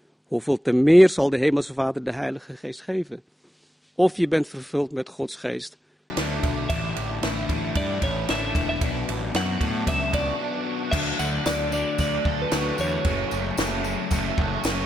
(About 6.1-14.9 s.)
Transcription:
Already playing: D3 D4
6.16 D2 D3 F#3 A3 D4, snare, ride
6.42 B1 D4, kick, ride
6.69 A1 A2 D3 E3 A3 D4 E5, kick, ride
6.96 A1, ride
7.21 A1 A2 D3 E3 A3 D4 E4, snare, ride
7.48 A1 E3 A3 D4, kick, ride
7.75 G2 D3 D5, kick, ride
8.01 A1 E3 A3 D4 E4 C#5, kick, ride
8.28 A1 D3 E3 A3 D4 E5, snare, ride
8.55 E1 E4, kick, ride
8.69 E5
8.80 B1 B2 F#3 B3 D4 D5, kick, ride
9.09 A1, ride
9.32 F#2 B2 F#3 B3 D4 F#4 F#5, snare, ride
9.59 A2 F#3 B3 D4, kick, ride
9.87 C#2 B3 E5, kick, ride
10.12 F#3 B3 D4 F#4 D5, kick, ride
10.39 B2 F#3 B3 D4
10.66 F#4
10.91 D2 D3 F#3 A3 E5, kick, crash, tambourine
10.96 D4
11.19 D2 F#3 A3 D4 F#5, tambourine
11.45 D2 D3 F#3 A3 D4 D5, snare, tambourine, crash
11.72 D3 F#3 A3 D4 D5, tambourine
11.98 D2 D5, kick, tambourine, crash
12.24 D2 F#3 A3 D4 A4, kick
12.42 B4
12.50 D2 D3 F#3 A3 D4 F#4, snare, tambourine, crash
12.78 E2 D3 C#5, tambourine
13.04 F#1 F#2 C#3 F#3 A3 C#4, kick, tambourine, crash
13.31 F#1 C#3 F#3 A3 C#4, tambourine
13.57 F#1 F#2 C#3 F#3 A3 C#4, snare, tambourine, crash
13.84 E3 F#3 A3 C#4, tambourine
14.11 F#1 A3, kick, tambourine, crash
14.38 F#1 F#3 A3 C#4 F#4, kick
14.64 F#1 C#3 F#3 A3 C#4, snare, tambourine, crash

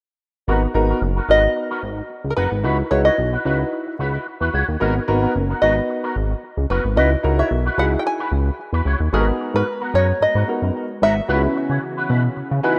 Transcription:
0.47 G#1 B3 D#4 F#4 A#4
0.62 muted clean electric guitar stroke
0.74 G#1 B3 D#4 F#4 A#4, muted clean electric guitar stroke
0.89 B3 F#4 A#4
1.02 F#1, muted clean electric guitar stroke
1.16 B3 F#4 A#4
1.28 G#1 B3 D#4 F#4 A#4 D#5
1.43 muted clean electric guitar stroke
1.56 muted clean electric guitar stroke
1.70 B3 F#4 A#4
1.83 G#1, muted clean electric guitar stroke
1.97 muted clean electric guitar stroke
2.10 muted clean electric guitar stroke
2.24 C#2, muted clean electric guitar stroke
2.30 A#4
2.36 F#1 B3 F#4 A#4 B4
2.51 G#1, muted clean electric guitar stroke
2.63 C#2 D#4 E4 F#4 B4
2.78 muted clean electric guitar stroke
2.91 C#2 D#4 E4 F#4 B4 C#5, muted clean electric guitar stroke
3.05 E4 F#4 C#5 D#5
3.18 B1, muted clean electric guitar stroke
3.32 E4 F#4 B4
3.45 C#2 D#4 E4 F#4 B4
3.59 muted clean electric guitar stroke
3.72 muted clean electric guitar stroke
3.86 muted clean electric guitar stroke
3.99 C#2 E4 F#4 B4
4.13 E4 F#4 B4
4.27 muted clean electric guitar stroke
4.40 E2 E4 F#4 B4
4.53 C#2 E4 F#4 C#5
4.68 D#2, muted clean electric guitar stroke
4.80 G#1 B3 D#4 F#4 A#4
4.95 muted clean electric guitar stroke
5.08 G#1 B3 D#4 F#4 A#4, muted clean electric guitar stroke
5.22 B3 F#4 A#4
5.35 F#1, muted clean electric guitar stroke
5.49 B3 F#4 A#4
5.62 G#1 B3 D#4 F#4 A#4 B4 D#5
5.76 muted clean electric guitar stroke
5.89 muted clean electric guitar stroke
6.03 B3 F#4 A#4
6.16 G#1, muted clean electric guitar stroke
6.30 muted clean electric guitar stroke
6.43 muted clean electric guitar stroke
6.57 C#2, muted clean electric guitar stroke
6.70 F#1 B3 F#4 A#4 B4
6.84 G#1, muted clean electric guitar stroke
6.96 C#2 D#4 E4 F#4 B4 D#5
7.11 muted clean electric guitar stroke
7.23 C#2 D#4 E4 F#4 A#4, muted clean electric guitar stroke
7.38 E4 F#4 C#5 E5
7.51 B1, muted clean electric guitar stroke
7.65 E4 F#4 B4
7.78 C#2 D#4 E4 F#4 G#4 B4 F#5
7.93 muted clean electric guitar stroke
7.99 G5
8.05 G#5, muted clean electric guitar stroke
8.19 E4 F#4 B4
8.32 C#2, muted clean electric guitar stroke
8.46 muted clean electric guitar stroke
8.59 muted clean electric guitar stroke
8.73 E2 E4 F#4 B4
8.85 C#2 E4 F#4 C#5
9.00 D#2, muted clean electric guitar stroke
9.12 G#1 G#3 B3 D#4 F#4 G#4 A4 A#4 A#5
9.20 A#4
9.27 muted clean electric guitar stroke
9.40 muted clean electric guitar stroke
9.54 G#2 B3 F#4 A#4 B4
9.67 muted clean electric guitar stroke
9.81 B3 F#4 A#4
9.94 F#2 B3 F#4 A#4 C#5
10.08 muted clean electric guitar stroke
10.21 G#2 D#5, muted clean electric guitar stroke
10.35 G#2 B3 F#4 A#4
10.48 B3 D#4 F#4 A#4, muted clean electric guitar stroke
10.62 F#2, muted clean electric guitar stroke
10.75 muted clean electric guitar stroke
10.89 muted clean electric guitar stroke
11.02 G#1 B3 F#4 A#4 E5
11.16 muted clean electric guitar stroke
11.28 C#2 C#3 E3 B3 C#4 E4 F#4 B4
11.43 muted clean electric guitar stroke
11.55 muted clean electric guitar stroke
11.70 C#3 E4 F#4 C#5
11.82 muted clean electric guitar stroke
11.97 E4 F#4 B4
12.09 B2 E4 F#4 B4
12.23 muted clean electric guitar stroke
12.36 C#3, muted clean electric guitar stroke
12.50 C#3, muted clean electric guitar stroke
12.63 D#4 E4 F#4 B4 G#5

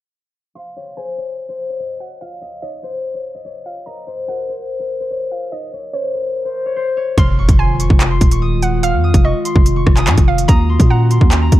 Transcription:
0.55 F5 C6
0.77 C#5
0.97 C5 G#5
1.18 C#5
1.49 C5
1.70 C#5
1.80 D#5
2.00 F#5
2.21 F5
2.42 D#5
2.62 C#5 D#5
2.83 C5
3.14 C#5
3.35 D#5
3.45 C#5
3.66 F5
3.86 D#5 A#5
4.07 C5
4.28 A#4 F#5
4.49 C5
4.80 A#4
5.00 C5
5.11 C#5
5.32 F5
5.52 D#5
5.73 C#5
5.93 C5 C#5
6.14 A#4
6.45 C5
6.66 C#5
6.76 C5
6.97 C#5
7.17 F1 D#3 G#3 F4 C6 F6, kick, closed hi-hat, impact
7.38 D#1 C#6
7.49 F1, kick, closed hi-hat
7.59 G#5 C6
7.80 C#6, closed hi-hat
7.90 F1, kick
8.00 clap, closed hi-hat
8.11 C6
8.21 D#1, kick, closed hi-hat
8.31 C#6, closed hi-hat
8.42 D#6
8.62 F#5, closed hi-hat
8.83 F5 F6, closed hi-hat
8.94 F2
9.04 D#6
9.14 F1, kick, closed hi-hat
9.24 D#5 C#6
9.45 C6, closed hi-hat
9.56 F1, kick
9.66 closed hi-hat
9.76 C#6
9.87 F1, kick, cross-stick
9.97 D#6, clap, closed hi-hat
10.07 G#2 C#6, clap, closed hi-hat
10.18 F1, kick, closed hi-hat
10.28 F5
10.38 closed hi-hat
10.48 D#2 D#3 C#4 F#4 A#5 D#6, kick, closed hi-hat
10.69 C6
10.80 A#2, kick, closed hi-hat
10.90 F#5 A#5
11.11 C6, closed hi-hat
11.21 D#2, kick
11.31 clap, closed hi-hat
11.42 A#5
11.52 D#2, kick, closed hi-hat

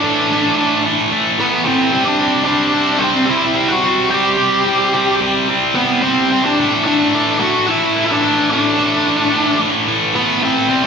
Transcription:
Already playing: D4 D5
0.02 A2 E3 A3
0.31 A2 E3 A3
0.57 A2 E3 A3
0.85 A2 E3 A3
1.11 A2 E3 A3
1.38 A2 E3 A3 B3 B4
1.66 A2 E3 A3 C4 C5
1.92 C3 G3 C4
2.05 D4 D5
2.19 C3 G3 C4
2.45 C3 G3 C4 D4 D5
2.74 C3 G3 C4
2.99 C3 G3 C4 C5
3.04 C4
3.26 C3 G3 C4 E5
3.30 E4
3.55 C3 G3 C4
3.68 F#4 F#5
3.83 C3 G3 C4
4.11 C3 G3 C4 G4 G5
4.37 C3 G3 C4
4.64 C3 G3 C4
4.93 C3 G3 C4
5.21 C3 G3 C4
5.49 C3 G3 C4
5.75 C3 G3 B3 C4 B4
6.02 C3 G3 C4 C5
6.31 C3 G3 C4
6.44 D4 D5
6.59 A2 E3 A3
6.84 A2 E3 A3 D4 D5
7.14 A2 E3 A3
7.39 A2 E3 A3 F#4 F#5
7.68 A2 E3 A3 E4 E5
7.96 A2 E3 A3
8.11 D4 D5
8.23 A2 E3 A3
8.51 A2 E3 A3 D4 D5
8.78 A2 E3 A3
9.05 A2 E3 A3
9.32 A2 E3 A3
9.60 A2 E3 A3
9.87 A2 E3 A3
10.14 A2 E3 A3 B3 B4
10.41 A2 E3 A3 C4 C5
10.68 C3 G3 C4

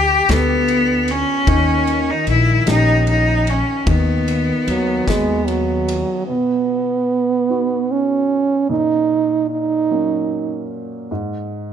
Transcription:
Already playing: D2 D3 G4
0.29 D2 B3 G4 A4, snare, ride
0.68 ride
1.08 C#4, ride
1.47 D#2 D#3, kick, ride
1.87 ride
2.10 D#4
2.27 A#1 E4, ride
2.66 A#1 C#4 D#4 G4, snare, ride
3.07 D#4, ride
3.47 C#4, ride
3.86 D#2 D#3 B3, kick, ride
4.28 ride
4.68 D#2 F#3, ride
5.06 D#2 G#3 B3 F#4 G#4, kick, snare, ride
5.47 F#3, ride
5.88 ride
6.27 B2 B3
7.49 B3 D#4 F#4
7.91 C#4
8.69 A#2 D#4
9.50 D#4
9.90 F#3 A#3 C#4
11.11 G#2

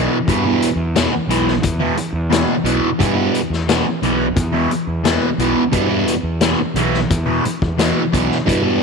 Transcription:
Already playing: E2 B2 E3
0.27 E2 G2 B2 E3, kick, closed hi-hat
0.45 E2 B2 E3
0.62 closed hi-hat
0.76 E2
0.95 E2 B2 E3, snare, closed hi-hat
1.12 muted distorted electric guitar stroke
1.27 B1 E2 B2 E3, closed hi-hat
1.48 snare
1.63 E2, kick, closed hi-hat
1.79 E2 B2 E3
1.97 muted distorted electric guitar stroke, closed hi-hat
2.13 E2
2.30 E2 B2 E3, snare, closed hi-hat
2.64 B1 E2 B2 E3, closed hi-hat
2.99 E2 G2 B2 E3, kick, closed hi-hat
3.15 E2 B2 E3
3.35 closed hi-hat
3.50 E2, snare
3.68 E2 B2 E3, snare, closed hi-hat
3.86 muted distorted electric guitar stroke
4.02 B1 E2 B2 E3, closed hi-hat
4.36 E2, kick, closed hi-hat
4.53 E2 B2 E3
4.71 muted distorted electric guitar stroke, closed hi-hat
4.87 E2
5.04 E2 B2 E3, snare, closed hi-hat
5.38 B1 E2 B2 E3, closed hi-hat
5.72 E2 G2 B2 E3, kick, closed hi-hat
5.89 E2 B2 E3
6.08 closed hi-hat
6.23 E2
6.41 E2 B2 E3, snare, closed hi-hat
6.60 muted distorted electric guitar stroke
6.74 B1 E2 B2 E3, closed hi-hat
6.94 snare
7.10 E2, kick, closed hi-hat
7.26 E2 B2 E3
7.44 muted distorted electric guitar stroke, closed hi-hat
7.62 E2, kick
7.78 E2 B2 E3, snare, closed hi-hat
8.12 B1 E2 B2 E3, kick, closed hi-hat
8.31 snare
8.46 E2 G2 B2 E3, kick, closed hi-hat
8.63 E2 B2 E3

